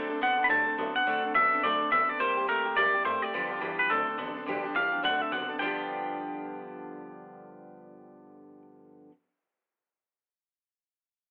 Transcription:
Already playing: D3 F#3 A3
0.10 A2 C4 D4 A4
0.20 F#2 D3 F#3 B3 C4 D4 A4 F#5
0.38 D2 C4 D4 A4
0.44 B5
0.49 G2 D3 F#3 A3 C4 D4 A4 A5
0.66 C4 D4 A4
0.78 A2 D3 F#3 B3 C4 D4 A4
0.95 C4 D4 A4 F#5, muted upright bass stroke
1.06 A2 D3 F#3 A3 C4 D4 A4
1.24 F#2 C4 D4 A4
1.34 D2 D3 F#3 B3 C4 D4 A4 E5
1.52 C4 D4 A4, muted upright bass stroke
1.63 A2 D3 F#3 A3 C4 D4 A4 D5
1.80 C4 D4 A4, muted upright bass stroke
1.91 D2 D3 F#3 B3 C4 D4 A4 E5
2.09 C4 D4 A4 D5, muted upright bass stroke
2.19 C2 C3 G3 A#3 E4 G4 C5
2.37 G2 A#3 E4 G4
2.47 E2 C3 G3 A3 A#3 E4 G4 A#4
2.65 C2 A#3 E4 G4
2.76 F2 C3 G3 A#3 E4 G4 D5
2.94 A#3 E4 G4, muted upright bass stroke
3.04 G2 C3 G3 A3 A#3 E4 G4 C5
3.22 A#3 E4 G4 D5, muted upright bass stroke
3.33 G1 G2 D3 F3 B3 F4 G4
3.50 B1 F3 B3 F4 G4
3.60 E2 G2 E3 F3 B3 F4 G4
3.78 F3 B3 F4 G4 B4, muted upright bass stroke
3.89 D2 D3 F#3 A3 C4 D4 A4
4.08 C4 D4 A4
4.18 A1 D3 F#3 B3 C4 D4 A4
4.35 C4 D4 A4, muted upright bass stroke
4.46 G1 G2 D3 F3 B3 D4 G4
4.64 F3 B3 D4 G4, muted upright bass stroke
4.74 C2 G2 E3 F3 B3 D4 G4 F5
4.92 F3 B3 D4 G4, muted upright bass stroke
5.02 D2 D3 F#3 A3 C4 D4 A4 F#5
5.21 C4 D4 A4 E5, muted upright bass stroke
5.31 F#1 D3 F#3 B3 C4 D4 A4 F#5
5.49 C4 D4 A4
5.58 G1 G2 D3 F3 B3 G5
5.63 B3 D4 F4 G4

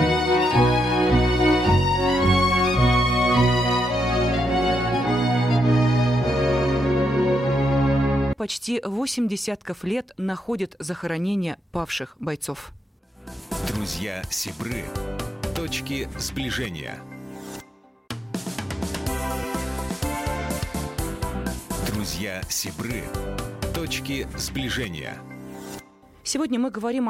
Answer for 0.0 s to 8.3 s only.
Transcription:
Already playing: D#2 D#3 F#3 D#4 F#4 B4 F#5
0.26 F#3 D#4 F#4 B4
0.40 A#5
0.54 B1 B2 F#3 D#4 F#4 B4 G#5
0.82 F#3 D#4 F#4 B4
1.10 B1 B2 F#5
1.38 F#3 D#4 F#4 B4
1.66 F#1 F#2 A#5
1.94 F#3 C#4 F#4 C#5
2.08 B5
2.22 F#1 F#2 C#6
2.50 F#3 C#4 F#4 C#5
2.65 D#6
2.77 B1 B2 F#3 B3 F#4 D#5 C#6
3.07 F#3 B3 F#4 D#5
3.35 B1 B2 B5
3.64 F#3 B3 F#4 D#5
3.91 A#1 A#2 F#3 C#4 F#4 C#5 D#5
4.35 F5
4.48 F#3 C#4 F#4 C#5 F#5
4.92 G#5
5.05 B1 B2 B3 D#4 G#4 F#5
5.51 F5
5.64 B3 D#4 G#4 D#5
6.23 C#2 C#3 A#3 F#4 A#4 C#5 D#5
6.83 A#3 F#4 A#4 C#5
7.15 B3
7.43 C#2 C#3 C#4 F4 G#4 C#5

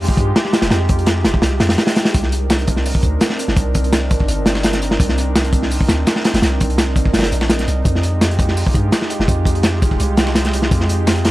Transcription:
Already playing: G#3 D#4 F4 G4
0.00 open hi-hat
0.09 kick
0.17 G2, kick, closed hi-hat
0.36 snare, closed hi-hat
0.45 snare
0.53 snare, closed hi-hat
0.62 F1, snare, closed hi-hat
0.71 F2, snare, closed hi-hat
0.89 kick, closed hi-hat
0.99 closed hi-hat
1.06 snare, closed hi-hat
1.25 F1, snare, closed hi-hat
1.34 kick
1.42 C2, snare, closed hi-hat
1.60 F2, snare, closed hi-hat
1.69 snare, closed hi-hat
1.78 snare, closed hi-hat
1.87 snare, closed hi-hat
1.96 snare, closed hi-hat
2.05 snare, closed hi-hat
2.14 C2 C4 D4 D#4 A#4, kick, closed hi-hat, tambourine
2.23 snare
2.32 closed hi-hat, tambourine
2.50 snare, closed hi-hat, tambourine
2.59 closed hi-hat
2.67 kick, closed hi-hat, tambourine
2.76 snare
2.86 open hi-hat, tambourine
2.95 kick
3.03 D2, kick, closed hi-hat, tambourine
3.21 snare, closed hi-hat, tambourine
3.30 snare
3.39 closed hi-hat, tambourine
3.48 G1, snare
3.56 C2, kick, closed hi-hat, tambourine
3.75 kick, closed hi-hat, tambourine
3.84 closed hi-hat
3.93 snare, closed hi-hat, tambourine
4.11 G1, kick, closed hi-hat, tambourine
4.20 kick, snare
4.28 G1, closed hi-hat, tambourine
4.46 snare, closed hi-hat, tambourine
4.55 snare
4.63 snare, closed hi-hat, tambourine
4.73 snare, closed hi-hat
4.82 closed hi-hat, tambourine
4.91 snare
5.00 C2, kick, closed hi-hat, tambourine
5.09 snare
5.18 closed hi-hat, tambourine
5.36 snare, closed hi-hat, tambourine
5.45 closed hi-hat
5.53 kick, closed hi-hat, tambourine
5.63 snare
5.71 open hi-hat, tambourine
5.81 kick
5.88 D2, snare, closed hi-hat, tambourine
6.07 snare, closed hi-hat, tambourine
6.16 snare
6.24 snare, closed hi-hat, tambourine
6.34 G1, snare, closed hi-hat
6.42 C2, snare, closed hi-hat, tambourine
6.60 kick, closed hi-hat, tambourine
6.70 closed hi-hat
6.78 snare, closed hi-hat, tambourine
6.96 G1, kick, closed hi-hat, tambourine
7.05 kick, snare
7.14 G1, snare, closed hi-hat, tambourine
7.19 snare, closed hi-hat
7.23 snare, closed hi-hat
7.32 A#1, closed hi-hat, tambourine
7.41 snare
7.50 snare, closed hi-hat, tambourine
7.59 snare, closed hi-hat
7.68 C2, closed hi-hat, tambourine
7.85 F2 G#3 F4 G4, kick, closed hi-hat, tambourine
7.95 snare
8.03 closed hi-hat, tambourine
8.21 snare, closed hi-hat, tambourine
8.31 closed hi-hat
8.39 kick, closed hi-hat, tambourine
8.48 snare
8.57 open hi-hat, tambourine
8.67 kick
8.74 G2, kick, closed hi-hat, tambourine
8.92 snare, closed hi-hat, tambourine
9.02 snare
9.10 closed hi-hat, tambourine
9.20 F1, snare
9.28 F2, kick, closed hi-hat, tambourine
9.45 kick, closed hi-hat, tambourine
9.55 closed hi-hat
9.63 snare, closed hi-hat, tambourine
9.82 F1, kick, closed hi-hat, tambourine
9.91 kick, snare
10.00 C2, closed hi-hat, tambourine
10.17 snare, closed hi-hat, tambourine
10.26 snare
10.35 snare, closed hi-hat, tambourine
10.45 snare, closed hi-hat
10.53 closed hi-hat, tambourine
10.62 snare
10.71 F2, kick, closed hi-hat, tambourine
10.80 snare
10.89 closed hi-hat, tambourine
11.07 snare, closed hi-hat, tambourine
11.16 closed hi-hat
11.25 snare, closed hi-hat, tambourine

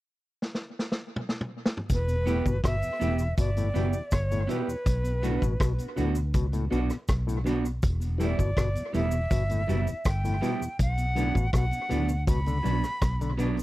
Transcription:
0.42 snare
0.55 snare
0.79 snare
0.92 snare
1.16 mid tom
1.29 snare
1.41 mid tom
1.66 snare
1.77 floor tom
1.90 E1 B4, kick, closed hi-hat, cabasa
2.08 E2 B2, closed hi-hat, cabasa
2.26 A2 E3 G3 B3 E4 G4, closed hi-hat, cabasa
2.45 G1 E2 B2, kick, cabasa
2.64 G1 B2 E5, kick, cross-stick, closed hi-hat, cabasa
2.82 E2 B2, closed hi-hat, cabasa
3.00 E1 A2 E3 G3 B3 E4 G4, closed hi-hat, cabasa
3.19 E2 B2, closed hi-hat, cabasa
3.38 G1 B2 D5, kick, closed hi-hat, cabasa
3.56 E2 A2 B2, closed hi-hat, cabasa
3.74 F#1 B2 E3 G3 B3 E4 G4, closed hi-hat, cabasa
3.93 E2 B2, cabasa
4.11 G1 C#5, kick, cross-stick, closed hi-hat, cabasa
4.31 E2 A2 B2, closed hi-hat, cabasa
4.47 B2 E3 G3 B3 E4 G4 B4, closed hi-hat, cabasa
4.67 E2 B2, cabasa
4.86 B1, kick, closed hi-hat, cabasa
5.04 B2, closed hi-hat, cabasa
5.22 A2 D3 F#3 B3 D4 F#4, closed hi-hat, cabasa
5.42 A1 B2, kick, cabasa
5.60 B1 B2, kick, cross-stick, closed hi-hat, cabasa
5.78 B2, closed hi-hat, cabasa
5.96 D2 A2 D3 F#3 B3 D4 F#4, closed hi-hat, cabasa
6.15 B2, cabasa
6.34 C#2 B2, kick, closed hi-hat, cabasa
6.52 A2 B2, closed hi-hat, cabasa
6.70 B1 B2 D3 F#3 B3 D4 F#4, closed hi-hat, cabasa
6.89 B2, cross-stick, cabasa
7.08 B1, kick, cross-stick, closed hi-hat, cabasa
7.26 A2 B2, closed hi-hat, cabasa
7.44 B2 D3 F#3 B3 D4 F#4, closed hi-hat, cabasa
7.63 B2, closed hi-hat, cabasa
7.83 E1, kick, closed hi-hat, cabasa
8.00 E2 B2, closed hi-hat, cabasa
8.18 A2 E3 G3 B3 E4, closed hi-hat, cabasa
8.24 D5
8.37 G1 E2 B2, kick, cabasa
8.57 G1 B2, kick, cross-stick, closed hi-hat, cabasa
8.74 E2 B2, closed hi-hat, cabasa
8.92 E1 A2 E3 G3 B3 E4 E5, closed hi-hat, cabasa
9.11 E2 B2, cabasa
9.31 G1 B2, kick, closed hi-hat, cabasa
9.49 E2 A2 B2, closed hi-hat, cabasa
9.67 F#1 B2 E3 G3 B3 E4, closed hi-hat, cabasa
9.86 E2 B2, closed hi-hat, cabasa
10.05 G1 G5, kick, cross-stick, closed hi-hat, cabasa
10.23 E2 A2 B2, closed hi-hat, cabasa
10.41 B2 E3 G3 B3 E4, closed hi-hat, cabasa
10.60 E2 B2, cabasa
10.79 B1 F#5, kick, closed hi-hat, cabasa
10.98 B2, closed hi-hat, cabasa
11.15 A2 D3 F#3 B3 D4, closed hi-hat, cabasa
11.34 A1 B2, kick, cabasa
11.53 B1 B2 F#5, kick, cross-stick, closed hi-hat, cabasa
11.71 B2, closed hi-hat, cabasa
11.89 D2 A2 D3 F#3 B3 D4, closed hi-hat, cabasa
12.08 B2, cabasa
12.27 C#2 B2 B5, kick, closed hi-hat, cabasa
12.45 B2 D3, closed hi-hat, cabasa
12.63 B1 B2 D3 F#3 B3 D4, closed hi-hat, cabasa
12.82 B2, cross-stick, cabasa
13.02 B1, kick, cross-stick, closed hi-hat, cabasa
13.19 B2 D3, closed hi-hat, cabasa
13.37 B2 D3 F#3 B3 D4, closed hi-hat, cabasa
13.57 B2, closed hi-hat, cabasa

